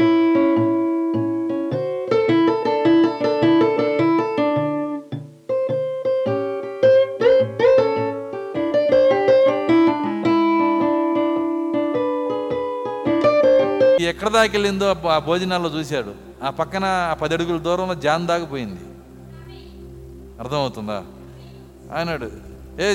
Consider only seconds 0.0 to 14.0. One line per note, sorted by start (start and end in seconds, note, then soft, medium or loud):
0.00 0.52 A2 medium
0.00 0.34 C#4 soft
0.00 1.70 E4 medium
0.35 0.56 C#4 medium
0.56 1.09 A2 medium
0.56 1.13 C#4 soft
1.14 1.67 A2 medium
1.14 1.48 C#4 soft
1.49 1.69 C#4 soft
1.71 2.24 D3 medium
1.71 2.10 F#4 medium
1.71 2.07 C5 soft
2.07 2.29 A4 loud
2.07 2.28 C5 soft
2.28 2.81 D3 medium
2.28 2.47 E4 loud
2.47 2.64 A4 medium
2.65 3.19 D4 medium
2.65 2.85 A4 loud
2.85 3.38 D3 medium
2.85 3.04 E4 loud
3.03 3.23 A4 loud
3.20 3.76 D4 soft
3.20 3.43 A4 loud
3.41 3.94 D3 medium
3.41 3.61 E4 loud
3.61 3.78 A4 loud
3.77 3.97 D4 soft
3.77 3.98 A4 loud
3.99 4.51 D3 medium
3.99 4.18 E4 loud
4.18 4.37 A4 loud
4.37 4.94 D4 medium
4.56 5.08 D3 medium
5.12 5.65 D3 medium
5.49 5.68 C5 soft
5.69 6.22 D3 medium
5.69 6.04 C5 soft
6.05 6.24 C5 soft
6.26 6.79 A2 medium
6.26 7.18 C#4 medium
6.26 6.62 G4 medium
6.63 7.78 G4 soft
6.83 7.36 A2 medium
6.83 7.02 C5 loud
7.20 7.76 C#4 medium
7.20 7.40 C5 loud
7.39 7.92 A2 medium
7.59 7.78 C5 loud
7.77 7.96 C#4 soft
7.77 8.09 A4 loud
7.96 8.49 A2 medium
7.96 8.51 C#4 soft
8.33 8.51 G4 soft
8.54 9.06 E2 medium
8.54 8.88 D4 soft
8.54 8.73 E4 medium
8.74 8.91 D5 loud
8.89 9.45 D4 soft
8.89 9.10 C5 loud
9.09 9.62 E2 medium
9.09 9.29 G4 loud
9.28 9.47 C5 loud
9.46 9.86 D4 medium
9.46 9.67 G4 loud
9.68 10.20 E2 medium
9.68 9.87 E4 loud
9.87 10.05 D4 medium
10.03 10.84 G#3 soft
10.03 10.24 E4 medium
10.23 10.75 E2 medium
10.23 11.94 E4 loud
10.59 10.81 D4 soft
10.80 11.32 E2 medium
10.80 11.15 D4 medium
11.15 11.73 D4 soft
11.36 11.88 E2 medium
11.73 13.04 D4 soft
11.94 12.46 E2 medium
11.94 12.50 B4 soft
12.30 12.84 G#4 medium
12.50 13.02 E2 medium
12.50 13.04 B4 soft
12.85 13.04 G#4 soft
13.05 13.57 E2 medium
13.05 13.40 D4 medium
13.05 13.23 E4 medium
13.24 13.43 D5 loud
13.43 13.98 D4 soft
13.43 13.62 C5 loud
13.59 13.79 G4 loud
13.63 13.98 E2 medium
13.80 13.98 C5 loud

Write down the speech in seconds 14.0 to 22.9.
ఎక్కడ దాకా వెళ్ళిందో ఆ భోజనాల్లో చూశాడు. ఆ పక్కన పది అడుగుల దూరంలో జాన్ దాగిపోయింది. అర్థమవుతుందా? ఆయనాడు ఏ